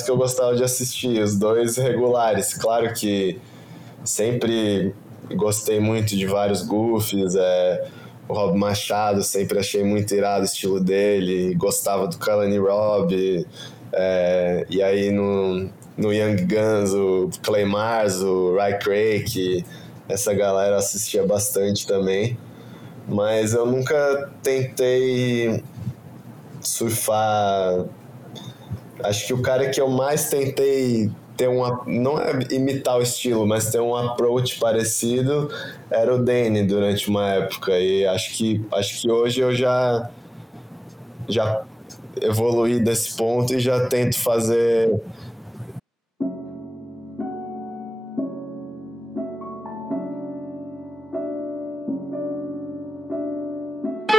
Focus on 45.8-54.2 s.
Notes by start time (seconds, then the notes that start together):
46.20 F#1 F#2 A3 F#4 E5
47.19 A3 F#4 F#5
48.17 F#1 F#2 A3 F#4 C#5
49.16 A3 F#4 E5
49.41 C#6
49.66 A5
49.90 F#1 F#2 D4 F#4 E5
51.13 D4 F#4 E5
51.88 F#1 F#2
52.11 D4 F#4 D5
53.10 D4 F#4 E5
53.84 A3 F#4 E5
54.09 F#1 F#2 G#3 F#4 A4
54.14 A3